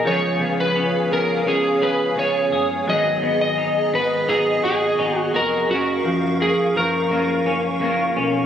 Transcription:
Already playing: B3 D#4 G#4 G#5
0.03 C#2 C#3 F3 G#3 C#5 F5
0.07 B3 F4 G#4 C#5
0.40 C#2 B3
0.60 B4
0.76 C#4
1.10 C#2 B3 A#4
1.45 C#2 G#3 B3 C#4 F4 G#4
1.50 G#4
1.82 C#2 G#4 B4
2.16 C#2 G#3 B3 C#4 F4 C#5
2.21 G#4
2.52 F#1 G#4
2.85 G#1 G#2 D#3 F#3 G#4 D#5
2.90 B3 D#4 G#4 D#5
3.22 G#1 B3
3.41 D#5
3.58 D#4
3.93 G#1 B3 B4
4.27 G#1 F#3 B3 D#4 G#4
4.32 G#4
4.64 G#1 F#4 G#4
4.98 G#1 F#3 B3 D#4
5.03 G#4
5.19 F#4
5.34 F1 F#4 A#4
5.67 F#1 F#3 C#4 F#4 A#4 F5 C#6
5.75 A#4
6.05 F#1 F3
6.40 A#3 G#4
6.75 F#1 F3 A#4
7.09 F#1 F#3 A#3 C#4 F4
7.14 A#4
7.45 F#1 C#4
7.80 F#1 F#3 A#3 C#4 F4
7.85 A#4
8.16 B1 C#4

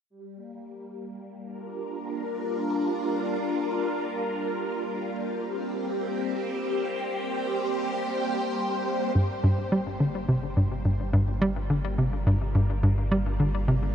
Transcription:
0.10 G3
0.35 A#3
1.38 D4
1.43 A#4
1.47 F4
5.20 G4
5.45 C4
6.18 C5
9.15 G1 G2
9.44 G2
9.72 G3
10.00 D3
10.28 C3
10.49 D4
10.57 G2
10.85 G2
11.07 F4
11.13 G2
11.42 G3
11.70 D3
11.74 A#4
11.98 C3
12.27 G2
12.55 G2
12.83 G2
13.12 G3
13.40 D3
13.68 C3

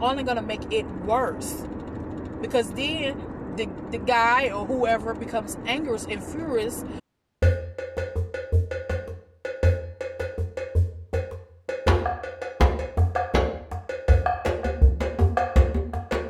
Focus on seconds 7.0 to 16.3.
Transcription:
7.42 cowbell, djembe tone, djembe bass
7.78 cowbell
7.97 cowbell, djembe slap
8.16 djembe tone
8.34 cowbell
8.52 djembe bass
8.71 cowbell
8.90 cowbell, djembe tone
9.08 djembe slap
9.45 cowbell, djembe slap
9.63 cowbell, djembe tone, djembe bass
10.01 cowbell
10.20 cowbell, djembe slap
10.38 djembe tone
10.57 cowbell
10.75 djembe bass
11.13 cowbell, djembe slap, djembe tone
11.31 djembe slap
11.68 cowbell, djembe slap
11.86 bombo rim, bombo low, cowbell, djembe slap, djembe tone, djembe bass
12.06 bombo rim
12.23 cowbell
12.42 bombo rim, cowbell
12.60 bombo low, djembe slap, djembe tone
12.79 cowbell
12.97 bombo rim, djembe slap, djembe bass
13.15 bombo rim, cowbell
13.34 bombo low, cowbell, djembe slap, djembe tone
13.53 djembe slap
13.71 bombo rim, djembe slap
13.89 cowbell
14.08 bombo rim, bombo low, cowbell, djembe tone, djembe bass
14.26 bombo rim
14.45 cowbell, djembe slap
14.63 bombo rim, cowbell, djembe tone
14.81 bombo low, djembe tone
15.00 cowbell, djembe slap
15.19 bombo rim, djembe slap, djembe tone, djembe bass
15.37 bombo rim, cowbell
15.56 bombo low, cowbell, djembe slap, djembe tone
15.74 djembe slap, djembe tone
15.93 bombo rim, djembe slap
16.11 cowbell, djembe slap

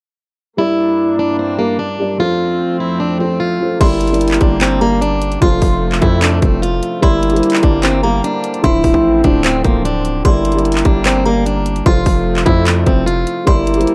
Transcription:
0.57 G2 G3 A#3 D4 E4 G4 A#4 D5
1.19 D4
1.39 C4
1.58 G3 A#3 G4 A#4 D5
1.79 D4
1.98 G3 G4 A#4 D5
2.18 F2 F3 A3 C4 F4 A4 C5
2.80 E4
3.00 D4
3.18 F3 C4 F4 A4 C5
3.40 F4
3.59 F3 F4 A4 C5
3.80 G1 D3 G3 A#3 E4 G4 A#4 D5 C6, kick, closed hi-hat, crash
4.01 closed hi-hat, open hi-hat
4.08 G3 G4, closed hi-hat
4.12 A#4 D5, closed hi-hat
4.21 closed hi-hat
4.28 clap, closed hi-hat
4.34 closed hi-hat
4.40 G1 G3 D4 G4 A#4 D5, kick, closed hi-hat
4.61 C4, clap, closed hi-hat
4.80 G3 A#3 G4 A#4 D5 A#5
5.01 D4, closed hi-hat
5.22 closed hi-hat
5.32 closed hi-hat
5.41 F1 C3 F3 A3 F4 A4 C5 C6, kick, closed hi-hat
5.62 F1, kick, open hi-hat
5.92 clap
6.00 F2 F3 E4 F4 A4 C5, kick, closed hi-hat
6.22 D4, clap, closed hi-hat
6.42 F1 C4, kick, closed hi-hat
6.62 F4, closed hi-hat
6.83 closed hi-hat
7.01 G1 D3 G3 A#3 E4 G4 A#4 D5 C6, kick, closed hi-hat
7.23 closed hi-hat, open hi-hat
7.30 G3 G4, closed hi-hat
7.34 A#4 C5, closed hi-hat
7.43 closed hi-hat
7.50 clap, closed hi-hat
7.57 closed hi-hat
7.61 G1 G3 D4 G4 D5, kick, closed hi-hat
7.83 C4, clap, closed hi-hat
8.02 G3 A#3 G4 A#4 F5 A#5
8.24 D4, closed hi-hat
8.44 closed hi-hat
8.54 closed hi-hat
8.62 D1 D3 F3 A3 C4 D4 E4 C5 C6, kick, closed hi-hat
8.84 D1, kick, open hi-hat
8.94 A1, kick
9.23 D1 D3 D4 F4 C5, kick, closed hi-hat
9.44 C4, clap, closed hi-hat
9.64 D1 A#3, kick, closed hi-hat
9.85 D4, closed hi-hat
10.05 closed hi-hat
10.24 G1 G3 A#3 E4 G4 A#4 D5 C6, kick, closed hi-hat
10.45 closed hi-hat, open hi-hat
10.52 G3 G4, closed hi-hat
10.56 A#4 D5, closed hi-hat
10.65 closed hi-hat
10.72 clap, closed hi-hat
10.79 closed hi-hat
10.84 G1 G3 D4 G4 D5, kick, closed hi-hat
11.05 C4, clap, closed hi-hat
11.24 G3 A#3 G4 A#4 D5 A#5
11.46 D4, closed hi-hat
11.66 closed hi-hat
11.76 closed hi-hat
11.85 F1 C3 F3 A3 F4 A4 C5 C6, kick, closed hi-hat
12.06 F1, kick, open hi-hat
12.36 clap
12.44 F2 F3 E4 F4 A4 C5, kick, closed hi-hat
12.66 D4, clap, closed hi-hat
12.86 F1 C4, kick, closed hi-hat
13.06 F4, closed hi-hat
13.27 closed hi-hat
13.45 G1 D3 G3 A#3 E4 G4 A#4 D5 C6, kick, closed hi-hat
13.67 closed hi-hat, open hi-hat
13.74 G3 G4, closed hi-hat
13.78 A#4 C5, closed hi-hat
13.87 closed hi-hat

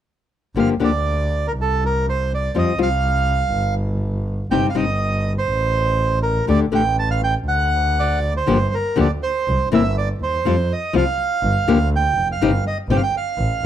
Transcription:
0.55 G1 D3 F3 A#3 D4 G4 F5
0.80 D2 D3 F3 A#3 D4 G4
0.84 D5
1.48 A#4
1.56 C2
1.61 A4
1.86 A#4
2.09 C5
2.35 D5
2.54 F2 F3 G3 C4 F4 D#5
2.78 C2 F3 G3 C4 F4
2.82 F5
3.52 G1
4.50 G1 C3 G3 C4 D#4 G4 G5
4.70 F5
4.74 G1 C3 G3 C4 D#4 G4 D#5
5.38 C5
5.49 A1
6.23 A#4
6.47 D2 D3 A3 D4 G4 D5
6.71 A1 D3 A3 D4 G4
6.75 G5
6.99 A5
7.11 F5
7.24 G5
7.45 D2 F#5
8.00 D5
8.37 C5
8.46 G1 D3 F3 A#3 D4 G4
8.74 A#4
8.96 D2 D3 F3 A#3 D4 G4
9.00 D5
9.23 C5
9.48 C2
9.71 G1 C3 E3 A#3 C4 E4 E5
9.98 D5
10.21 D#2 C5
10.44 F2 F3 G3 C4 F4
10.72 D#5
10.93 C2 F3 G3 C4 F4
10.98 F5
11.43 G1
11.68 D2 D3 F3 A#3 D4 G4
11.96 G5
12.17 F1
12.32 F5
12.41 G1 C3 G3 C4 D#4 G4
12.67 D#5
12.89 G1 C3 G3 C4 D#4 G4 G5
12.97 F5
13.03 G5
13.17 F5
13.38 A1

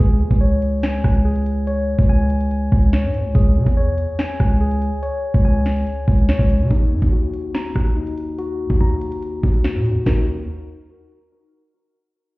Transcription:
0.00 C#2 G#4
0.20 E2
0.31 C#2, kick, closed hi-hat
0.41 C#5
0.62 closed hi-hat
0.83 G#5, snare, closed hi-hat
1.04 C#2, kick, cross-stick
1.15 closed hi-hat
1.25 G#4
1.36 closed hi-hat
1.46 closed hi-hat
1.67 C#5, closed hi-hat
1.99 C#2, kick
2.09 C#2 G#5
2.30 closed hi-hat
2.41 closed hi-hat
2.51 closed hi-hat
2.72 C#2, kick
2.83 closed hi-hat
2.93 C#5, snare
3.04 G#2
3.14 closed hi-hat
3.19 C#2
3.35 C#2 G#4, kick, closed hi-hat
3.56 C#3
3.66 E2, kick, closed hi-hat
3.77 C#5
3.98 closed hi-hat
4.19 G#5, snare, closed hi-hat
4.40 C#2, kick, cross-stick
4.50 closed hi-hat
4.61 G#4
4.71 closed hi-hat
4.82 closed hi-hat
5.03 C#5, closed hi-hat
5.34 C#2, kick
5.45 C#2 G#5
5.66 snare, closed hi-hat
5.76 closed hi-hat
5.87 closed hi-hat
6.08 C#2, kick
6.18 closed hi-hat
6.29 E2 C#5, snare
6.39 C#2, kick
6.50 closed hi-hat
6.60 C#3
6.71 D#2 D#4, kick, closed hi-hat
6.92 F#2
7.02 D#2, kick, closed hi-hat
7.12 F#4
7.34 closed hi-hat
7.55 A#5, snare, closed hi-hat
7.76 D#2, kick, cross-stick
7.86 closed hi-hat
7.96 D#4
8.07 closed hi-hat
8.18 closed hi-hat
8.39 F#4, closed hi-hat
8.70 D#2, kick
8.80 D#2 A#5
9.01 closed hi-hat
9.12 closed hi-hat
9.22 closed hi-hat
9.43 D#2, kick
9.54 closed hi-hat
9.64 F#4, snare
9.75 A#2
9.85 closed hi-hat
9.91 D#2
10.06 D#2 D#4 F#4 A#4, kick, snare

